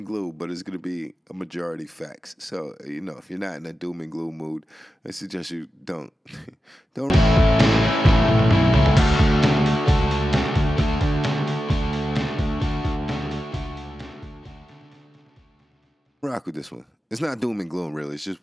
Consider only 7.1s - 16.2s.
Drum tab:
CC |x---x-----------|x---------------|----------------|----------------|
HH |----------------|o-o-o-o-o-o-o-o-|o-o-o-o-o-o-o-o-|o-o-o-o-o-o-o-o-|
SD |----o---o-------|----o-------o---|----o-------o---|----o-------o---|
T1 |----------oo----|----------------|----------------|----------------|
T2 |------------o---|----------------|----------------|----------------|
FT |--------------oo|----------------|----------------|----------------|
BD |o-o-----o-------|o-o-----o-----o-|o-o-----o-----o-|o-o-----o-----o-|

CC |----------------|
HH |o-o-o-o-o-o-o-o-|
SD |o-ooo-ooo-ooo-oo|
T1 |----------------|
T2 |----------------|
FT |----------------|
BD |o-------o-------|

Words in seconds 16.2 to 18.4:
rock with this one. It's not doom and gloom really. It's just